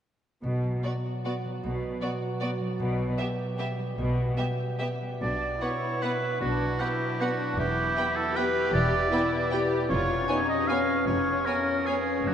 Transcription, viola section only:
0.84 0.92 B3 soft
1.25 1.33 B3 soft
2.02 2.10 B3 soft
2.41 2.49 B3 soft
3.18 3.26 B3 soft
3.59 3.67 B3 soft
4.37 4.45 B3 soft
4.81 4.89 B3 soft
5.21 5.59 D4 soft
5.61 6.40 E4 soft
6.41 6.79 D4 soft
6.80 7.20 E4 soft
7.20 7.58 D4 soft
7.58 8.36 E4 medium
8.36 9.12 G4 medium
9.12 9.52 E4 medium
9.53 9.90 G4 medium
9.91 10.28 F4 medium
10.30 10.69 D#4 soft
10.70 11.07 C#4 soft
11.08 12.24 C#4 soft
12.26 12.34 D4 soft

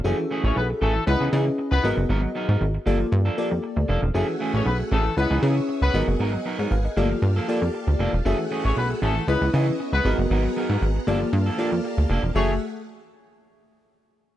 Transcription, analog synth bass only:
0.05 0.14 F#1 loud
0.44 0.52 A1 loud
0.56 0.74 B1 loud
0.82 0.99 A1 medium
1.07 1.16 C#2 loud
1.21 1.29 C#2 loud
1.33 1.50 C#3 loud
1.72 1.80 C#2 medium
1.84 1.93 G#1 loud
1.97 2.06 F#1 loud
2.09 2.27 G#1 loud
2.49 2.57 G#2 loud
2.61 2.79 G#1 loud
2.87 3.04 G1 loud
3.12 3.30 G2 loud
3.51 3.60 F2 medium
3.77 3.85 D2 medium
3.89 3.98 F1 loud
4.03 4.11 E1 loud
4.15 4.24 F#1 loud
4.54 4.62 A1 loud
4.66 4.83 B1 medium
4.92 5.09 A1 loud
5.17 5.26 C#2 loud
5.31 5.39 C#2 loud
5.43 5.60 C#3 loud
5.82 5.90 C#2 medium
5.94 6.03 G#1 loud
6.08 6.16 F#1 loud
6.20 6.37 G#1 loud
6.59 6.67 G#2 loud
6.71 6.89 G#1 loud
6.97 7.14 G1 loud
7.22 7.40 G2 loud
7.62 7.70 F2 medium
7.87 7.96 D2 medium
7.99 8.09 F1 medium
8.13 8.21 E1 medium
8.25 8.35 F#1 loud
8.65 8.73 A1 loud
8.77 8.94 B1 loud
9.02 9.20 A1 loud
9.28 9.37 C#2 loud
9.41 9.50 C#2 loud
9.54 9.71 C#3 loud
9.93 10.01 C#2 medium
10.05 10.14 G#1 loud
10.18 10.27 F#1 loud
10.30 10.48 G#1 loud
10.69 10.78 G#2 loud
10.82 10.99 G#1 loud
11.07 11.25 G1 loud
11.33 11.50 G2 loud
11.72 11.80 F2 medium
11.98 12.06 D2 medium
12.10 12.19 F1 loud
12.23 12.31 E1 loud
12.35 12.59 F#1 loud

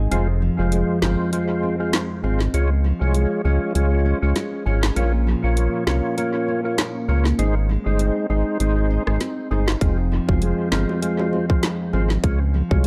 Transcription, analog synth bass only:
0.12 0.50 F1 loud
0.59 0.84 F1 medium
1.02 1.16 G1 loud
2.24 2.49 G#1 medium
2.54 2.93 C#2 loud
3.01 3.26 C2 loud
3.45 3.59 C#2 loud
3.75 4.14 C#2 loud
4.22 4.33 C#2 medium
4.66 4.91 G#1 medium
4.96 5.35 A#1 loud
5.44 5.69 A#1 medium
5.87 6.01 C2 medium
7.09 7.34 C#2 medium
7.39 7.78 G#1 loud
7.86 8.11 G1 medium
8.30 8.44 G#1 medium
8.60 8.99 G#1 loud
9.07 9.18 G#1 medium
9.51 9.76 G1 medium
9.81 10.20 F1 loud
10.29 10.54 F1 loud
10.72 10.86 G1 loud
11.93 12.18 G#1 medium
12.24 12.63 C#2 loud
12.71 12.87 C2 medium

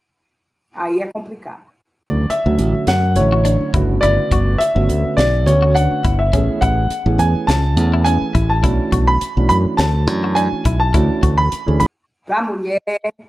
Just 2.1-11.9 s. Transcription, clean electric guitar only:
2.10 2.21 F#4 medium
3.32 3.41 F#4 medium
3.45 3.64 D4 medium
3.74 3.93 E4 medium
4.03 4.22 E4 medium
4.32 4.51 F#4 medium
5.62 5.71 F#4 medium
5.76 5.95 D4 medium
6.05 6.24 E4 medium
6.33 6.53 C#4 medium
6.63 6.82 E4 medium
7.94 8.02 E4 medium
8.06 8.25 C#4 medium
8.35 8.54 E4 medium
8.64 8.83 E4 medium
8.92 9.12 F#4 medium
10.24 10.33 F#4 medium
10.36 10.56 D4 medium
10.66 10.85 E4 medium
10.94 11.13 E4 medium
11.23 11.42 F#4 medium

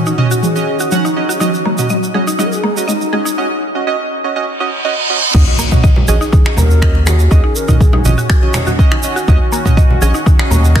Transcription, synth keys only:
0.18 0.27 C#4 medium
0.18 0.27 F#4 medium
0.18 0.27 D#5 loud
0.55 0.89 C#4 medium
0.55 0.89 F#4 medium
0.55 0.89 D#5 medium
0.92 1.06 C#4 medium
0.92 1.06 F#4 medium
0.92 1.06 F#5 loud
1.16 1.38 C#4 medium
1.16 1.38 F#4 medium
1.16 1.38 D#5 medium
1.41 1.50 C#4 medium
1.41 1.50 F#4 medium
1.41 1.50 D#5 medium
1.79 1.92 C#4 medium
1.79 1.92 F#4 medium
1.79 1.92 D#5 medium
2.15 2.24 C#4 medium
2.15 2.24 F#4 medium
2.15 2.24 D#5 medium
2.39 2.48 C#4 medium
2.39 2.48 F#4 medium
2.39 2.48 D#5 loud
2.77 2.90 C#4 medium
2.77 2.90 F#4 medium
2.77 2.90 D#5 medium
3.13 3.22 C#4 medium
3.13 3.22 F#4 medium
3.13 3.22 D#5 medium
3.38 3.47 C#4 loud
3.38 3.47 F#4 medium
3.38 3.47 D#5 loud
3.75 3.85 C#4 medium
3.75 3.85 F#4 medium
3.75 3.85 D#5 medium
3.87 3.96 C#4 loud
3.87 3.96 F#4 medium
3.87 3.96 D#5 loud
4.24 4.34 C#4 medium
4.24 4.34 F#4 medium
4.24 4.34 D#5 medium
4.36 4.45 C#4 loud
4.36 4.45 F#4 medium
4.36 4.45 D#5 loud
4.60 4.70 C#4 loud
4.60 4.70 F#4 medium
4.60 4.70 D#5 loud
4.85 4.94 C#4 loud
4.85 4.94 F#4 medium
4.85 4.94 D#5 loud
5.10 5.19 C#4 loud
5.10 5.19 F#4 medium
5.10 5.19 D#5 loud
5.34 5.44 C#4 medium
5.34 5.44 F#4 medium
5.34 5.44 D#5 loud
5.72 5.85 C#4 medium
5.72 5.85 F#4 medium
5.72 5.85 D#5 medium
6.08 6.17 C#4 medium
6.08 6.17 F#4 medium
6.08 6.17 D#5 loud
6.46 6.79 C#4 medium
6.46 6.79 F#4 medium
6.46 6.79 D#5 medium
6.82 6.96 C#4 loud
6.82 6.96 F#4 medium
6.82 6.96 D#5 loud
7.07 7.21 C#4 medium
7.07 7.21 F#4 medium
7.07 7.21 D#5 medium
7.31 7.40 C#4 medium
7.31 7.40 F#4 medium
7.31 7.40 D#5 loud
7.69 7.82 C#4 medium
7.69 7.82 F#4 medium
7.69 7.82 D#5 medium
8.05 8.14 C#4 medium
8.05 8.14 F#4 medium
8.05 8.14 D#5 loud
8.42 8.76 C#4 medium
8.42 8.76 F#4 medium
8.42 8.76 D#5 medium
8.79 8.93 C#4 medium
8.79 8.93 F#4 medium
8.79 8.93 D#5 loud
9.04 9.18 C#4 medium
9.04 9.18 F#4 medium
9.04 9.18 D#5 medium
9.28 9.37 C#4 medium
9.28 9.37 F#4 medium
9.28 9.37 D#5 loud
9.65 9.79 C#4 medium
9.65 9.79 F#4 medium
9.65 9.79 D#5 loud
10.02 10.11 C#4 medium
10.02 10.11 F#4 medium
10.02 10.11 D#5 loud
10.39 10.73 C#4 medium
10.39 10.73 F#4 medium
10.39 10.73 D#5 medium
10.76 10.80 C#4 loud
10.76 10.80 F#4 medium
10.76 10.80 D#5 loud

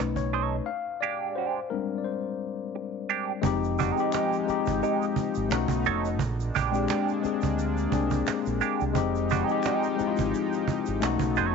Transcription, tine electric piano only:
0.00 0.64 A3 soft
0.00 0.64 C#4 soft
0.00 0.65 D#4 medium
0.00 0.19 B4 medium
0.16 0.69 C#5 medium
0.66 1.02 F5 medium
1.01 1.37 D5 medium
1.35 1.68 C5 medium
1.70 3.39 G3 soft
1.70 3.40 G#3 soft
1.70 3.40 C4 soft
1.70 3.40 D4 medium
1.70 2.00 A#4 medium
1.98 2.05 D5 soft
2.04 2.70 C5 medium
3.42 3.89 G#3 loud
3.42 3.89 C4 medium
3.42 3.90 D#4 loud
3.46 3.91 G4 loud
3.96 4.40 G#3 medium
3.96 4.41 C4 medium
3.96 4.42 D#4 medium
4.00 4.42 G4 loud
4.45 5.50 G#3 medium
4.45 5.50 C4 medium
4.45 5.51 D#4 medium
4.50 5.52 G4 loud
5.49 6.11 A3 medium
5.49 6.11 C#4 medium
5.49 6.12 D#4 medium
5.54 6.13 F#4 loud
6.71 7.16 G#3 medium
6.71 7.17 C4 medium
6.71 7.17 D4 medium
6.76 7.18 G4 medium
7.21 7.83 G#3 medium
7.21 7.84 C4 medium
7.21 7.84 D4 medium
7.26 7.85 G#4 loud
7.90 8.82 G#3 medium
7.90 8.83 C4 medium
7.90 8.84 D4 medium
7.95 8.85 G#4 medium
8.93 9.40 G#3 loud
8.93 9.41 C4 loud
8.93 9.42 D#4 loud
8.98 9.43 G4 loud
9.47 9.92 G#3 medium
9.47 9.93 C4 medium
9.47 9.93 D#4 medium
9.52 9.94 G4 loud
9.96 11.01 G#3 medium
9.96 11.02 C4 medium
9.96 11.02 D#4 medium
10.01 10.07 E4 medium
10.07 11.06 F4 loud
11.00 11.54 A3 medium
11.00 11.54 C#4 medium
11.00 11.54 D#4 medium
11.05 11.54 F#4 loud

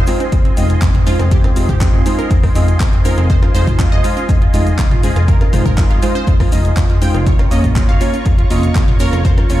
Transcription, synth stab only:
0.08 0.20 G#3 medium
0.08 0.20 D#4 medium
0.08 0.20 F4 medium
0.08 0.20 C5 loud
0.57 0.69 G#3 medium
0.57 0.69 D#4 medium
0.57 0.69 F4 medium
0.57 0.69 D#5 loud
1.07 1.19 G#3 medium
1.07 1.19 D#4 medium
1.07 1.19 F4 medium
1.07 1.19 C5 medium
1.56 2.03 G#3 loud
1.56 2.03 D#4 medium
1.56 2.03 F4 medium
1.56 2.03 C5 loud
2.06 2.18 G#3 loud
2.06 2.18 D#4 medium
2.06 2.18 F4 medium
2.06 2.18 C5 loud
2.55 2.68 G#3 loud
2.55 2.68 D#4 medium
2.55 2.68 F4 medium
2.55 2.68 D#5 loud
3.05 3.17 G#3 medium
3.05 3.17 D#4 medium
3.05 3.17 F4 medium
3.05 3.17 C5 medium
3.55 4.01 G#3 loud
3.55 4.01 D#4 medium
3.55 4.01 F4 medium
3.55 4.01 C5 loud
4.04 4.16 G#3 medium
4.04 4.16 D#4 medium
4.04 4.16 F4 medium
4.04 4.16 C5 loud
4.54 4.66 G#3 loud
4.54 4.66 D#4 medium
4.54 4.66 F4 medium
4.54 4.66 D#5 loud
5.03 5.16 G#3 medium
5.03 5.16 D#4 medium
5.03 5.16 F4 medium
5.03 5.16 C5 medium
5.53 6.00 G#3 medium
5.53 6.00 D#4 medium
5.53 6.00 F4 medium
5.53 6.00 C5 loud
6.03 6.15 G#3 medium
6.03 6.15 D#4 medium
6.03 6.15 F4 medium
6.03 6.15 C5 loud
6.52 6.64 G#3 medium
6.52 6.64 D#4 medium
6.52 6.64 F4 medium
6.52 6.64 D#5 loud
7.02 7.14 G#3 medium
7.02 7.14 D#4 medium
7.02 7.14 F4 medium
7.02 7.14 C5 medium
7.51 7.98 A#3 loud
7.51 7.98 C#4 medium
7.51 7.98 F4 medium
7.51 7.98 C#5 loud
8.01 8.13 A#3 medium
8.01 8.13 C#4 medium
8.01 8.13 F4 medium
8.01 8.13 C#5 loud
8.50 8.63 A#3 loud
8.50 8.63 C#4 medium
8.50 8.63 F4 medium
8.50 8.63 D#5 loud
9.00 9.12 A#3 medium
9.00 9.12 C#4 medium
9.00 9.12 F4 medium
9.00 9.12 C#5 medium
9.50 9.60 A#3 medium
9.50 9.60 C#4 medium
9.50 9.60 F4 medium
9.50 9.60 C#5 loud

